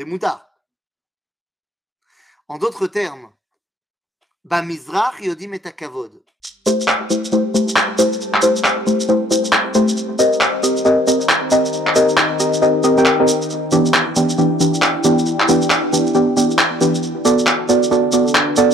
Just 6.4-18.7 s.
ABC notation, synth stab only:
X:1
M:4/4
L:1/16
Q:"Swing 16ths" 1/4=136
K:Em
V:1 name="Synth stab"
z2 [A,EGc] z3 [A,EGc] z [A,EGc] z [A,EGc] z3 [A,EGc] z | z2 [A,EGc] z3 [A,EGc] z [A,EGc] z [A,EGc] z3 [A,EGc] z | z2 [CG_B_e] z3 [CGBe] z [CGBe] z [CGBe] z3 [CGBe] z | z2 [CG_B_e] z3 [CGBe] z [CGBe] z [CGBe] [CGBg] z [CGBe] z2 |
z2 [E,B,DG] z3 [E,B,DG] z [E,B,DG] z [E,B,DG] z3 [E,B,DG] z | z2 [E,B,DG] z3 [E,B,DG] z [E,B,DG] z [E,B,DG] z3 [E,B,DG] z | z2 [B,FAd] z3 [B,FAd] z [B,FAd] z [B,FAd] z3 [B,FAd] z |]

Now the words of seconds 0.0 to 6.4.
moutard. En d'autres termes, במזרח יודעים את הכבוד,